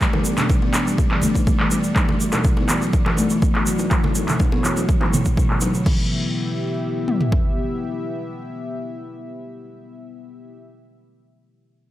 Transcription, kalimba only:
0.00 0.12 E3 medium
0.38 0.44 B2 medium
0.62 0.68 B3 medium
0.74 0.85 E3 medium
0.87 0.97 G3 medium
1.11 1.21 E3 loud
1.23 1.29 A3 medium
1.35 1.46 E3 loud
1.60 1.71 E3 medium
1.72 1.83 G3 medium
1.96 2.08 E3 medium
2.33 2.39 B2 medium
2.58 2.64 B3 medium
2.70 2.81 E3 medium
2.82 2.92 F#3 medium
3.06 3.17 E3 loud
3.18 3.25 A3 medium
3.31 3.41 E3 loud
3.55 3.66 E3 medium
3.67 3.79 F#3 medium
3.91 4.03 E3 medium
4.29 4.35 B2 medium
4.53 4.59 B3 medium
4.65 4.76 E3 medium
4.77 4.87 F#3 medium
5.02 5.12 E3 loud
5.14 5.20 B2 medium
5.62 5.69 F#3 medium
5.75 5.85 D3 medium
5.86 6.09 E3 medium

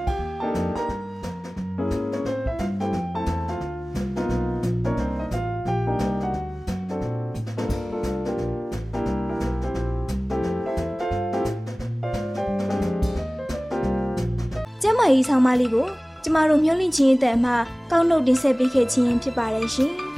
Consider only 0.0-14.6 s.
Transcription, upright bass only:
0.00 0.18 D2 medium
0.19 0.52 D#2 medium
0.54 0.74 F2 medium
0.75 muted upright bass stroke soft
0.88 1.22 G2 medium
1.22 1.55 F2 medium
1.56 1.90 F#2 medium
1.91 2.24 G#2 medium
2.25 2.58 A2 medium
2.59 2.92 G2 medium
2.92 3.26 F2 medium
3.27 3.60 E2 medium
3.60 3.94 D2 medium
3.94 4.28 C2 medium
4.29 4.62 B1 medium
4.63 4.96 A#1 medium
4.97 5.30 C2 medium
5.31 5.64 A1 medium
5.65 5.98 A#1 medium
5.99 6.32 C2 medium
6.33 6.66 D2 medium
6.67 7.00 F#2 medium
7.01 7.34 A#2 medium
7.34 7.68 A2 medium
7.69 7.89 G2 medium
7.90 muted upright bass stroke soft
8.03 8.37 C2 medium
8.37 8.57 A#1 medium
8.58 muted upright bass stroke soft
8.72 9.05 A1 medium
9.05 9.39 C2 medium
9.40 9.73 B1 medium
9.74 10.07 A#1 medium
10.08 10.41 C2 medium
10.42 10.62 F2 medium
10.64 muted upright bass stroke soft
10.77 10.96 E2 medium
10.98 muted upright bass stroke soft
11.11 11.44 G2 medium
11.45 11.78 A2 medium
11.79 12.12 A#2 medium
12.13 12.46 G#2 medium
12.46 12.79 G2 medium
12.80 13.14 F2 medium
13.15 13.48 D#2 medium
13.49 13.82 D2 medium
13.83 14.16 C2 medium
14.17 14.50 A#1 medium
14.51 14.65 A1 medium

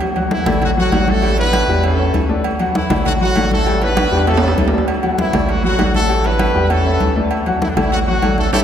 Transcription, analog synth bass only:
0.00 0.41 D2 medium
0.46 0.89 A1 medium
0.92 1.63 A1 loud
1.68 2.11 E2 loud
2.14 2.85 D2 medium
2.90 3.33 A1 loud
3.36 4.07 A1 medium
4.12 4.54 E2 loud
4.58 5.28 D2 medium
5.33 5.76 A1 medium
5.79 6.50 A1 loud
6.55 6.98 E2 loud
7.00 7.71 D2 loud
7.77 8.19 A1 loud
8.22 8.51 A1 medium
8.53 8.63 A1 loud

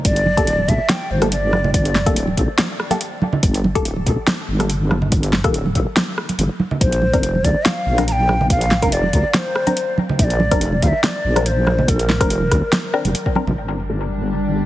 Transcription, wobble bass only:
0.05 0.36 G1 medium
0.37 0.67 D1 medium
0.68 0.79 A#1 medium
1.11 1.73 G1 medium
1.74 2.05 G1 loud
2.06 2.36 D1 loud
2.37 2.48 A#1 medium
3.43 3.74 G1 medium
3.75 4.05 D1 medium
4.06 4.17 A#1 medium
4.48 5.11 G1 medium
5.12 5.43 G1 medium
5.44 5.74 D1 medium
5.75 5.86 A#1 medium
6.38 6.49 G1 loud
6.81 7.12 A#1 medium
7.13 7.43 F1 medium
7.44 7.55 D2 medium
7.86 8.49 A#1 medium
8.50 8.81 A#1 loud
8.82 9.12 F1 medium
9.13 9.24 D2 medium
10.19 10.50 A#1 loud
10.51 10.81 F1 medium
10.83 10.93 D2 medium
11.24 11.87 A#1 medium
11.88 12.19 A#1 loud
12.20 12.50 F1 medium
12.51 12.62 D2 medium
13.05 13.14 F1 medium
13.47 13.56 A#1 medium
13.57 14.66 G1 medium

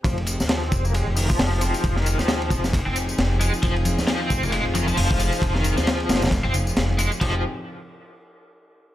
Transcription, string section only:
0.05 7.17 F3 medium
0.05 7.17 C4 medium
0.05 7.17 D#4 medium
0.05 3.59 G4 medium
0.05 7.17 G#4 medium
3.63 7.18 F4 medium
7.21 7.42 F3 medium
7.21 7.42 C4 medium
7.21 7.42 D#4 medium
7.21 7.42 G4 medium
7.21 7.42 G#4 medium

